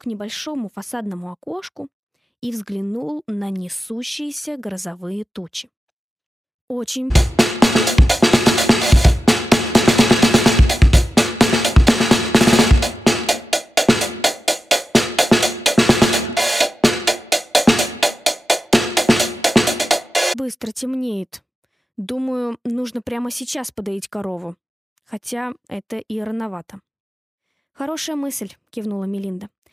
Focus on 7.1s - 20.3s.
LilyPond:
\new DrumStaff \with { instrumentName = "Drums" } \drummode { \time 4/4 \tempo 4 = 127 <hh bd>8 <hh sn>8 <hh sn>16 sn16 hh16 bd16 hh16 sn16 <hh sn>16 <hh sn>16 hh16 sn16 hho16 bd16 | <hh bd>8 <hh sn>8 <hh sn>8 <hh sn>16 <hh sn>16 <hh sn>16 sn16 <hh sn>16 <hh sn>16 <hh sn>16 bd16 hh16 bd16 | <hh bd>8 <hh sn>8 <hh sn>16 sn16 hh16 bd16 <hh sn>16 sn16 <hh sn>8 <hh sn>32 <hh sn>32 <hh sn>32 <hh sn>32 <hh sn>16 bd16 | hh8 <hh sn>8 hh8 hh8 hh16 sn16 hh8 hh8 hh8 |
hh8 <hh sn>8 hh16 sn16 hh8 hh16 sn16 <hh sn>16 <hh sn>16 hh8 hho8 | hh8 <hh sn>8 hh8 hh8 hh16 sn16 hh8 hh8 hh8 | hh8 <hh sn>8 hh16 sn16 hh8 hh16 sn16 hh16 hh16 hh8 hho8 | }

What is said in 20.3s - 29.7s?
быстро темнеет. Думаю, нужно прямо сейчас подоить корову. Хотя это и рановато. Хорошая мысль, кивнула Мелинда.